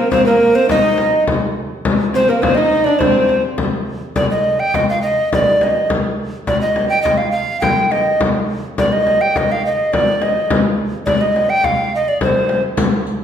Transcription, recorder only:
Already playing: A#4
0.11 C5
0.26 A#4
0.55 C5
0.70 D#5
2.15 C5
2.29 A#4
2.42 C5
2.55 D#5
2.84 D5
2.99 C5
4.16 D5
4.31 D#5
4.60 G5
4.75 D#5
4.89 F5
5.02 D#5
5.33 D5
5.63 D#5
6.47 D5
6.61 D#5
6.89 G5
7.02 D#5
7.18 F5
7.31 F5
7.61 G5
7.91 D#5
8.79 D5
8.93 D#5
9.21 G5
9.37 D#5
9.52 F5
9.66 D#5
9.93 D5
10.22 D#5
11.06 D5
11.21 D#5
11.50 G5
11.64 F5
11.95 D#5
12.08 D5
12.23 C5

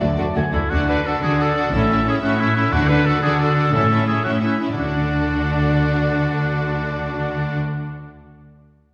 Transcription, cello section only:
0.03 D2
0.19 D2
0.37 D2
0.55 D2
0.72 D3
1.23 D3
1.73 A2
2.23 A2
2.73 D3
3.23 D3
3.73 A2
4.25 A2
4.77 D3

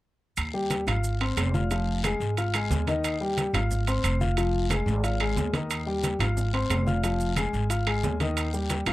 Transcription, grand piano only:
0.54 G3 G4 G5
0.88 F4 F5 F6
1.21 C4 C5 C6
1.54 F4 F5 F6
1.71 F3 F4 F5
2.04 G#3 G#4 G#5
2.38 F4 F5 F6
2.54 G#3 G#4 G#5
2.88 D#3 D#4 D#5
3.21 G3 G4 G5
3.54 F4 F5 F6
3.88 C4 C5 C6
4.21 F4 F5 F6
4.38 F3 F4 F5
4.71 G#3 G#4 G#5
5.04 F4 F5 F6
5.20 G#3 G#4 G#5
5.53 D#3 D#4 D#5
5.87 G3 G4 G5
6.20 F4 F5 F6
6.53 C4 C5 C6
6.87 F4 F5 F6
7.03 F3 F4 F5
7.37 G#3 G#4 G#5
7.70 F4 F5 F6
7.86 G#3 G#4 G#5
8.21 D#3 D#4 D#5
8.53 G3 G4 G5
8.87 F4 F5 F6

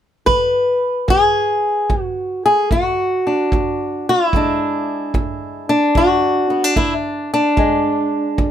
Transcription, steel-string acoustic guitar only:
0.26 B4
1.08 E2 G#4
1.90 E2
2.02 F#4
2.46 G#4
2.71 E2 F#4
3.27 D4
3.53 E2
4.09 F4
4.27 E4
4.34 E2 G#3 D4
5.15 E2
5.69 D4
5.95 E2 F#4
6.50 B3
6.64 D4
6.76 E2 E4
7.34 D4
7.57 E2 G#3
8.38 E2

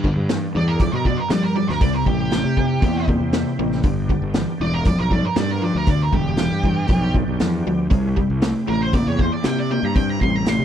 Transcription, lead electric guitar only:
0.57 D5
0.68 A#4
0.80 D5
0.92 A#4
1.06 D5
1.18 A#4
1.30 D5
1.43 A#4
1.56 D5
1.68 A#4
1.82 D5
1.94 A#4
2.07 G4
4.62 D5
4.74 A#4
4.87 D5
4.99 A#4
5.13 D5
5.25 A#4
5.38 D5
5.51 A#4
5.64 D5
5.77 A#4
5.90 D5
6.02 A#4
6.14 G4
8.69 A#4
8.83 C5
8.95 D5
9.07 C#5
9.20 C5
9.32 D5
9.45 G5
9.59 D5
9.71 G5
9.84 A#5
9.96 G5
10.09 A#5
10.22 C6
10.35 A#5
10.48 C6

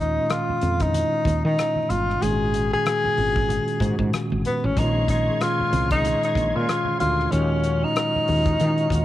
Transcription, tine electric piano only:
Already playing: A#2 D#3 G#3 C#4 F4
0.15 A#2 D#3 G#3 C#4
0.19 F4
0.79 A#2 D#3 G#3 C#4
0.83 E4
0.90 F4
2.20 A#2 D#3 G#3 C#4
2.25 F4
2.31 F#4
3.16 A#2 D#3 G#3 C#4
3.21 F4
3.27 F#4
3.79 A#2 D#3 G#3 C#4
3.84 F#4
4.76 A#2 D#3 G#3 C#4
4.80 F4
5.26 A#2 D#3 G#3 C#4
5.30 G#4
5.90 A#2 D#3 G#3 C#4
5.95 G#4
7.30 A#2 D#3 G#3 C#4
7.35 F4
8.27 A#2 D#3 G#3 C#4
8.31 E4
8.37 F4
8.90 A#2 D#3 G#3 C#4 F4

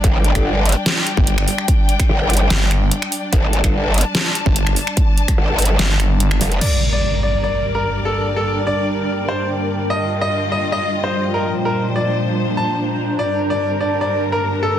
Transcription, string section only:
Already playing: G3 D4 D5
0.04 G5
3.33 A5
6.61 G2 G3 A#4 D5
9.90 F4 D#5
11.54 A#2 F3 D4 C5
13.19 G2 G3 A#4

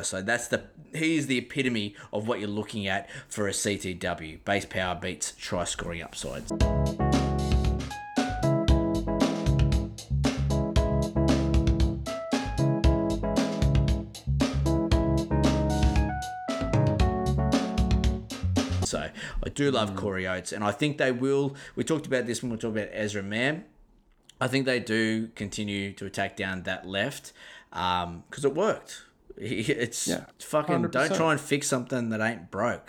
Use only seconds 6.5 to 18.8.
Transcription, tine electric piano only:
6.60 E3 G#3 C#4 E4
6.99 E3 G#3 C#4 F#4
7.91 G#5
8.17 F#5
8.43 E3 G#3 C#4 E4 E5
8.69 E3 G#3 C#4 E4
9.07 E3 G#3 C#4 E4
10.50 E3 G#3 C#4 E4
10.76 E3 G#3 C#4 E4
11.16 E3 G#3 C#4 E4
12.07 E5
12.33 G#5
12.58 E3 G#3 C#4 E4
12.84 E3 G#3 C#4 E4
13.23 E3 G#3 C#4 E4
14.65 E3 G#3 C#4 E4
14.91 E3 G#3 C#4 E4
15.30 E3 G#3 C#4 D#4
15.70 F#5
15.96 G#5
16.09 F#5
16.48 E5
16.73 E3 G#3 C#4 D#4 C#5
16.99 F#3 A3 C#4 F#4
17.38 F#3 A3 C#4 F#4
18.82 F#3 A3

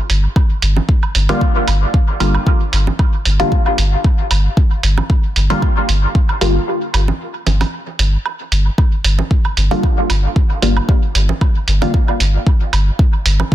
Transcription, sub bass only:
0.10 G1
0.63 G1
1.15 G1
1.68 G1
2.20 G1
2.73 G1
3.26 G1
3.78 G1
4.31 G1
4.83 G1
5.36 G1
5.89 G1
6.41 G1
6.94 G1
7.47 G1
7.99 G1
8.52 G1
9.04 G1
9.57 G1
10.10 G1
10.62 G1
11.15 G1
11.68 G1
12.20 G1
12.73 G1
13.25 G1

